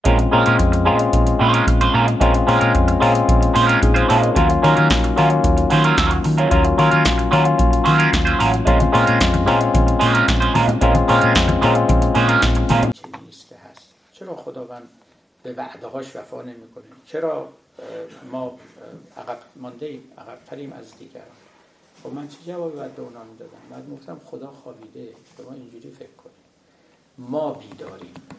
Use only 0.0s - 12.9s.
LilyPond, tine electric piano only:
\new Staff \with { instrumentName = "Tine electric piano" } { \time 4/4 \key bes \minor \tempo 4 = 112 << { r1 | r2. <ees' aes'>16 <f' c''>16 <aes' des''>16 <f' bes'>16~ | <f' bes'>16 r2. r8. | r1 |
r1 | r1 | } \\ { <aes c' des' f'>8 <aes c' des' f'>8 r8 <aes c' des' f'>4. r4 | <aes c' des' f'>8 <aes c' des' f'>8 r8 <aes c' des' f'>4. r4 | <ges bes des' f'>8 <ges bes des' ees'>8 r8 <ges bes des' f'>4. r4 | <ges bes des' f'>8 <ges bes des' f'>8 r8 <ges bes des' f'>4. r4 |
<aes c' des' f'>8 <aes c' des' f'>8 r8 <aes c' des' f'>4. r4 | <aes c' des' f'>8 <aes c' des' f'>8 r8 <aes c' des' f'>4. r4 | } >> }